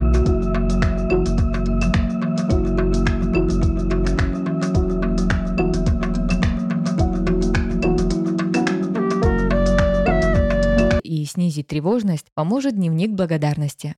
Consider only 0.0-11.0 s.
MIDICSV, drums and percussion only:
0, 0, Header, 1, 3, 480
1, 0, Start_track
1, 0, Tempo, 560748
1, 220, Time_signature, 4, 2, 24, 8
1, 9413, End_track
2, 0, Start_track
2, 0, Title_t, "Darbuka"
2, 125, Note_on_c, 9, 63, 53
2, 211, Note_off_c, 9, 63, 0
2, 467, Note_on_c, 9, 63, 74
2, 476, Note_on_c, 9, 62, 64
2, 552, Note_off_c, 9, 63, 0
2, 561, Note_off_c, 9, 62, 0
2, 1083, Note_on_c, 9, 63, 30
2, 1169, Note_off_c, 9, 63, 0
2, 1190, Note_on_c, 9, 62, 60
2, 1275, Note_off_c, 9, 62, 0
2, 1321, Note_on_c, 9, 63, 70
2, 1406, Note_off_c, 9, 63, 0
2, 1560, Note_on_c, 9, 63, 30
2, 1561, Note_on_c, 9, 64, 89
2, 1646, Note_off_c, 9, 63, 0
2, 1647, Note_off_c, 9, 64, 0
2, 1903, Note_on_c, 9, 63, 58
2, 1988, Note_off_c, 9, 63, 0
2, 2046, Note_on_c, 9, 62, 56
2, 2132, Note_off_c, 9, 62, 0
2, 2279, Note_on_c, 9, 62, 38
2, 2365, Note_off_c, 9, 62, 0
2, 2383, Note_on_c, 9, 62, 56
2, 2383, Note_on_c, 9, 63, 72
2, 2469, Note_off_c, 9, 62, 0
2, 2469, Note_off_c, 9, 63, 0
2, 2757, Note_on_c, 9, 64, 76
2, 2843, Note_off_c, 9, 64, 0
2, 3350, Note_on_c, 9, 63, 64
2, 3435, Note_off_c, 9, 63, 0
2, 3822, Note_on_c, 9, 62, 66
2, 3908, Note_off_c, 9, 62, 0
2, 3961, Note_on_c, 9, 63, 59
2, 4046, Note_off_c, 9, 63, 0
2, 4301, Note_on_c, 9, 62, 68
2, 4306, Note_on_c, 9, 63, 71
2, 4387, Note_off_c, 9, 62, 0
2, 4392, Note_off_c, 9, 63, 0
2, 4916, Note_on_c, 9, 63, 32
2, 5001, Note_off_c, 9, 63, 0
2, 5031, Note_on_c, 9, 62, 67
2, 5117, Note_off_c, 9, 62, 0
2, 5161, Note_on_c, 9, 63, 78
2, 5247, Note_off_c, 9, 63, 0
2, 5401, Note_on_c, 9, 63, 33
2, 5401, Note_on_c, 9, 64, 85
2, 5486, Note_off_c, 9, 63, 0
2, 5487, Note_off_c, 9, 64, 0
2, 5741, Note_on_c, 9, 63, 63
2, 5827, Note_off_c, 9, 63, 0
2, 5879, Note_on_c, 9, 62, 61
2, 5965, Note_off_c, 9, 62, 0
2, 6122, Note_on_c, 9, 62, 38
2, 6208, Note_off_c, 9, 62, 0
2, 6221, Note_on_c, 9, 63, 72
2, 6226, Note_on_c, 9, 62, 67
2, 6226, Note_on_c, 9, 64, 86
2, 6307, Note_off_c, 9, 63, 0
2, 6311, Note_off_c, 9, 62, 0
2, 6312, Note_off_c, 9, 64, 0
2, 6599, Note_on_c, 9, 64, 77
2, 6684, Note_off_c, 9, 64, 0
2, 6840, Note_on_c, 9, 63, 38
2, 6926, Note_off_c, 9, 63, 0
2, 7087, Note_on_c, 9, 62, 39
2, 7173, Note_off_c, 9, 62, 0
2, 7184, Note_on_c, 9, 63, 73
2, 7270, Note_off_c, 9, 63, 0
2, 7666, Note_on_c, 9, 62, 70
2, 7751, Note_off_c, 9, 62, 0
2, 7800, Note_on_c, 9, 63, 57
2, 7886, Note_off_c, 9, 63, 0
2, 8138, Note_on_c, 9, 63, 84
2, 8142, Note_on_c, 9, 62, 66
2, 8224, Note_off_c, 9, 63, 0
2, 8228, Note_off_c, 9, 62, 0
2, 8757, Note_on_c, 9, 63, 39
2, 8842, Note_off_c, 9, 63, 0
2, 8863, Note_on_c, 9, 62, 69
2, 8949, Note_off_c, 9, 62, 0
2, 8991, Note_on_c, 9, 63, 85
2, 9077, Note_off_c, 9, 63, 0
2, 9097, Note_on_c, 9, 62, 37
2, 9182, Note_off_c, 9, 62, 0
2, 9226, Note_on_c, 9, 63, 38
2, 9237, Note_on_c, 9, 64, 81
2, 9312, Note_off_c, 9, 63, 0
2, 9322, Note_off_c, 9, 64, 0
2, 9413, End_track
3, 0, Start_track
3, 0, Title_t, "Drums"
3, 117, Note_on_c, 9, 82, 66
3, 203, Note_off_c, 9, 82, 0
3, 223, Note_on_c, 9, 36, 96
3, 223, Note_on_c, 9, 42, 51
3, 226, Note_on_c, 9, 82, 49
3, 308, Note_off_c, 9, 36, 0
3, 308, Note_off_c, 9, 42, 0
3, 311, Note_off_c, 9, 82, 0
3, 360, Note_on_c, 9, 82, 31
3, 446, Note_off_c, 9, 82, 0
3, 597, Note_on_c, 9, 42, 40
3, 600, Note_on_c, 9, 82, 64
3, 682, Note_off_c, 9, 42, 0
3, 686, Note_off_c, 9, 82, 0
3, 703, Note_on_c, 9, 36, 100
3, 704, Note_on_c, 9, 26, 91
3, 704, Note_on_c, 9, 42, 52
3, 707, Note_on_c, 9, 82, 51
3, 788, Note_off_c, 9, 36, 0
3, 789, Note_off_c, 9, 26, 0
3, 789, Note_off_c, 9, 42, 0
3, 792, Note_off_c, 9, 82, 0
3, 839, Note_on_c, 9, 82, 30
3, 925, Note_off_c, 9, 82, 0
3, 943, Note_on_c, 9, 75, 74
3, 1029, Note_off_c, 9, 75, 0
3, 1077, Note_on_c, 9, 42, 41
3, 1080, Note_on_c, 9, 82, 60
3, 1162, Note_off_c, 9, 42, 0
3, 1165, Note_off_c, 9, 82, 0
3, 1182, Note_on_c, 9, 42, 53
3, 1183, Note_on_c, 9, 36, 100
3, 1186, Note_on_c, 9, 82, 51
3, 1268, Note_off_c, 9, 36, 0
3, 1268, Note_off_c, 9, 42, 0
3, 1271, Note_off_c, 9, 82, 0
3, 1317, Note_on_c, 9, 82, 34
3, 1403, Note_off_c, 9, 82, 0
3, 1419, Note_on_c, 9, 42, 29
3, 1505, Note_off_c, 9, 42, 0
3, 1553, Note_on_c, 9, 42, 43
3, 1553, Note_on_c, 9, 75, 62
3, 1556, Note_on_c, 9, 82, 63
3, 1638, Note_off_c, 9, 42, 0
3, 1638, Note_off_c, 9, 75, 0
3, 1641, Note_off_c, 9, 82, 0
3, 1659, Note_on_c, 9, 26, 94
3, 1659, Note_on_c, 9, 42, 53
3, 1663, Note_on_c, 9, 36, 102
3, 1663, Note_on_c, 9, 82, 56
3, 1745, Note_off_c, 9, 26, 0
3, 1745, Note_off_c, 9, 42, 0
3, 1748, Note_off_c, 9, 82, 0
3, 1749, Note_off_c, 9, 36, 0
3, 1796, Note_on_c, 9, 82, 32
3, 1882, Note_off_c, 9, 82, 0
3, 2033, Note_on_c, 9, 42, 41
3, 2036, Note_on_c, 9, 82, 63
3, 2119, Note_off_c, 9, 42, 0
3, 2122, Note_off_c, 9, 82, 0
3, 2142, Note_on_c, 9, 36, 94
3, 2143, Note_on_c, 9, 42, 54
3, 2146, Note_on_c, 9, 82, 51
3, 2228, Note_off_c, 9, 36, 0
3, 2229, Note_off_c, 9, 42, 0
3, 2232, Note_off_c, 9, 82, 0
3, 2279, Note_on_c, 9, 82, 30
3, 2365, Note_off_c, 9, 82, 0
3, 2516, Note_on_c, 9, 42, 43
3, 2519, Note_on_c, 9, 82, 59
3, 2601, Note_off_c, 9, 42, 0
3, 2605, Note_off_c, 9, 82, 0
3, 2623, Note_on_c, 9, 36, 89
3, 2625, Note_on_c, 9, 26, 93
3, 2625, Note_on_c, 9, 42, 50
3, 2628, Note_on_c, 9, 82, 53
3, 2708, Note_off_c, 9, 36, 0
3, 2710, Note_off_c, 9, 26, 0
3, 2710, Note_off_c, 9, 42, 0
3, 2714, Note_off_c, 9, 82, 0
3, 2759, Note_on_c, 9, 82, 31
3, 2845, Note_off_c, 9, 82, 0
3, 2865, Note_on_c, 9, 75, 75
3, 2951, Note_off_c, 9, 75, 0
3, 2997, Note_on_c, 9, 42, 40
3, 3000, Note_on_c, 9, 82, 62
3, 3082, Note_off_c, 9, 42, 0
3, 3086, Note_off_c, 9, 82, 0
3, 3103, Note_on_c, 9, 36, 96
3, 3107, Note_on_c, 9, 42, 55
3, 3110, Note_on_c, 9, 82, 55
3, 3189, Note_off_c, 9, 36, 0
3, 3192, Note_off_c, 9, 42, 0
3, 3196, Note_off_c, 9, 82, 0
3, 3242, Note_on_c, 9, 82, 35
3, 3328, Note_off_c, 9, 82, 0
3, 3345, Note_on_c, 9, 42, 28
3, 3431, Note_off_c, 9, 42, 0
3, 3480, Note_on_c, 9, 26, 30
3, 3480, Note_on_c, 9, 42, 45
3, 3483, Note_on_c, 9, 82, 64
3, 3565, Note_off_c, 9, 26, 0
3, 3565, Note_off_c, 9, 42, 0
3, 3568, Note_off_c, 9, 82, 0
3, 3582, Note_on_c, 9, 36, 93
3, 3584, Note_on_c, 9, 26, 93
3, 3584, Note_on_c, 9, 42, 53
3, 3587, Note_on_c, 9, 82, 51
3, 3668, Note_off_c, 9, 36, 0
3, 3670, Note_off_c, 9, 26, 0
3, 3670, Note_off_c, 9, 42, 0
3, 3673, Note_off_c, 9, 82, 0
3, 3721, Note_on_c, 9, 82, 31
3, 3806, Note_off_c, 9, 82, 0
3, 3959, Note_on_c, 9, 42, 46
3, 3963, Note_on_c, 9, 82, 70
3, 4045, Note_off_c, 9, 42, 0
3, 4048, Note_off_c, 9, 82, 0
3, 4062, Note_on_c, 9, 36, 97
3, 4064, Note_on_c, 9, 42, 53
3, 4067, Note_on_c, 9, 82, 50
3, 4147, Note_off_c, 9, 36, 0
3, 4150, Note_off_c, 9, 42, 0
3, 4153, Note_off_c, 9, 82, 0
3, 4199, Note_on_c, 9, 82, 30
3, 4285, Note_off_c, 9, 82, 0
3, 4433, Note_on_c, 9, 42, 44
3, 4437, Note_on_c, 9, 82, 62
3, 4519, Note_off_c, 9, 42, 0
3, 4522, Note_off_c, 9, 82, 0
3, 4539, Note_on_c, 9, 26, 95
3, 4539, Note_on_c, 9, 42, 53
3, 4542, Note_on_c, 9, 36, 88
3, 4542, Note_on_c, 9, 82, 49
3, 4625, Note_off_c, 9, 26, 0
3, 4625, Note_off_c, 9, 42, 0
3, 4627, Note_off_c, 9, 36, 0
3, 4628, Note_off_c, 9, 82, 0
3, 4678, Note_on_c, 9, 82, 31
3, 4764, Note_off_c, 9, 82, 0
3, 4777, Note_on_c, 9, 75, 75
3, 4863, Note_off_c, 9, 75, 0
3, 4911, Note_on_c, 9, 42, 44
3, 4914, Note_on_c, 9, 82, 63
3, 4996, Note_off_c, 9, 42, 0
3, 5000, Note_off_c, 9, 82, 0
3, 5020, Note_on_c, 9, 42, 59
3, 5021, Note_on_c, 9, 36, 97
3, 5023, Note_on_c, 9, 82, 51
3, 5106, Note_off_c, 9, 42, 0
3, 5107, Note_off_c, 9, 36, 0
3, 5109, Note_off_c, 9, 82, 0
3, 5158, Note_on_c, 9, 82, 33
3, 5244, Note_off_c, 9, 82, 0
3, 5265, Note_on_c, 9, 42, 30
3, 5350, Note_off_c, 9, 42, 0
3, 5395, Note_on_c, 9, 42, 46
3, 5395, Note_on_c, 9, 75, 61
3, 5398, Note_on_c, 9, 82, 63
3, 5481, Note_off_c, 9, 42, 0
3, 5481, Note_off_c, 9, 75, 0
3, 5484, Note_off_c, 9, 82, 0
3, 5502, Note_on_c, 9, 36, 100
3, 5503, Note_on_c, 9, 26, 95
3, 5503, Note_on_c, 9, 42, 57
3, 5506, Note_on_c, 9, 82, 51
3, 5587, Note_off_c, 9, 36, 0
3, 5589, Note_off_c, 9, 26, 0
3, 5589, Note_off_c, 9, 42, 0
3, 5592, Note_off_c, 9, 82, 0
3, 5641, Note_on_c, 9, 82, 30
3, 5726, Note_off_c, 9, 82, 0
3, 5875, Note_on_c, 9, 42, 45
3, 5878, Note_on_c, 9, 82, 66
3, 5960, Note_off_c, 9, 42, 0
3, 5964, Note_off_c, 9, 82, 0
3, 5981, Note_on_c, 9, 36, 101
3, 5986, Note_on_c, 9, 42, 55
3, 5989, Note_on_c, 9, 82, 50
3, 6067, Note_off_c, 9, 36, 0
3, 6071, Note_off_c, 9, 42, 0
3, 6075, Note_off_c, 9, 82, 0
3, 6121, Note_on_c, 9, 82, 30
3, 6206, Note_off_c, 9, 82, 0
3, 6223, Note_on_c, 9, 42, 31
3, 6308, Note_off_c, 9, 42, 0
3, 6354, Note_on_c, 9, 42, 44
3, 6358, Note_on_c, 9, 82, 65
3, 6440, Note_off_c, 9, 42, 0
3, 6443, Note_off_c, 9, 82, 0
3, 6460, Note_on_c, 9, 26, 102
3, 6460, Note_on_c, 9, 36, 89
3, 6460, Note_on_c, 9, 42, 56
3, 6463, Note_on_c, 9, 82, 51
3, 6546, Note_off_c, 9, 26, 0
3, 6546, Note_off_c, 9, 36, 0
3, 6546, Note_off_c, 9, 42, 0
3, 6549, Note_off_c, 9, 82, 0
3, 6595, Note_on_c, 9, 82, 30
3, 6681, Note_off_c, 9, 82, 0
3, 6698, Note_on_c, 9, 42, 33
3, 6698, Note_on_c, 9, 75, 76
3, 6783, Note_off_c, 9, 42, 0
3, 6783, Note_off_c, 9, 75, 0
3, 6832, Note_on_c, 9, 42, 46
3, 6836, Note_on_c, 9, 82, 60
3, 6918, Note_off_c, 9, 42, 0
3, 6921, Note_off_c, 9, 82, 0
3, 6938, Note_on_c, 9, 42, 60
3, 6941, Note_on_c, 9, 82, 52
3, 7023, Note_off_c, 9, 42, 0
3, 7027, Note_off_c, 9, 82, 0
3, 7073, Note_on_c, 9, 82, 34
3, 7158, Note_off_c, 9, 82, 0
3, 7178, Note_on_c, 9, 42, 30
3, 7263, Note_off_c, 9, 42, 0
3, 7311, Note_on_c, 9, 26, 33
3, 7311, Note_on_c, 9, 42, 46
3, 7311, Note_on_c, 9, 75, 60
3, 7314, Note_on_c, 9, 82, 66
3, 7396, Note_off_c, 9, 26, 0
3, 7396, Note_off_c, 9, 42, 0
3, 7396, Note_off_c, 9, 75, 0
3, 7399, Note_off_c, 9, 82, 0
3, 7420, Note_on_c, 9, 26, 101
3, 7420, Note_on_c, 9, 42, 60
3, 7423, Note_on_c, 9, 82, 49
3, 7505, Note_off_c, 9, 26, 0
3, 7505, Note_off_c, 9, 42, 0
3, 7509, Note_off_c, 9, 82, 0
3, 7557, Note_on_c, 9, 82, 31
3, 7642, Note_off_c, 9, 82, 0
3, 7794, Note_on_c, 9, 42, 51
3, 7798, Note_on_c, 9, 82, 62
3, 7880, Note_off_c, 9, 42, 0
3, 7883, Note_off_c, 9, 82, 0
3, 7900, Note_on_c, 9, 36, 106
3, 7900, Note_on_c, 9, 42, 58
3, 7903, Note_on_c, 9, 82, 55
3, 7986, Note_off_c, 9, 36, 0
3, 7986, Note_off_c, 9, 42, 0
3, 7989, Note_off_c, 9, 82, 0
3, 8034, Note_on_c, 9, 82, 32
3, 8119, Note_off_c, 9, 82, 0
3, 8272, Note_on_c, 9, 42, 47
3, 8275, Note_on_c, 9, 82, 68
3, 8358, Note_off_c, 9, 42, 0
3, 8361, Note_off_c, 9, 82, 0
3, 8376, Note_on_c, 9, 26, 102
3, 8376, Note_on_c, 9, 42, 58
3, 8379, Note_on_c, 9, 82, 52
3, 8380, Note_on_c, 9, 36, 96
3, 8461, Note_off_c, 9, 26, 0
3, 8461, Note_off_c, 9, 42, 0
3, 8464, Note_off_c, 9, 82, 0
3, 8465, Note_off_c, 9, 36, 0
3, 8512, Note_on_c, 9, 82, 34
3, 8597, Note_off_c, 9, 82, 0
3, 8613, Note_on_c, 9, 75, 72
3, 8699, Note_off_c, 9, 75, 0
3, 8748, Note_on_c, 9, 42, 47
3, 8751, Note_on_c, 9, 82, 69
3, 8833, Note_off_c, 9, 42, 0
3, 8836, Note_off_c, 9, 82, 0
3, 8858, Note_on_c, 9, 82, 57
3, 8860, Note_on_c, 9, 36, 98
3, 8943, Note_off_c, 9, 82, 0
3, 8945, Note_off_c, 9, 36, 0
3, 8991, Note_on_c, 9, 82, 34
3, 9077, Note_off_c, 9, 82, 0
3, 9097, Note_on_c, 9, 42, 59
3, 9182, Note_off_c, 9, 42, 0
3, 9231, Note_on_c, 9, 42, 49
3, 9231, Note_on_c, 9, 75, 61
3, 9234, Note_on_c, 9, 82, 67
3, 9317, Note_off_c, 9, 42, 0
3, 9317, Note_off_c, 9, 75, 0
3, 9320, Note_off_c, 9, 82, 0
3, 9336, Note_on_c, 9, 26, 107
3, 9336, Note_on_c, 9, 42, 58
3, 9338, Note_on_c, 9, 36, 105
3, 9339, Note_on_c, 9, 82, 55
3, 9413, Note_off_c, 9, 26, 0
3, 9413, Note_off_c, 9, 36, 0
3, 9413, Note_off_c, 9, 42, 0
3, 9413, Note_off_c, 9, 82, 0
3, 9413, End_track
0, 0, End_of_file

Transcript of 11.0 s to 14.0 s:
и снизить тревожность поможет дневник благодарности.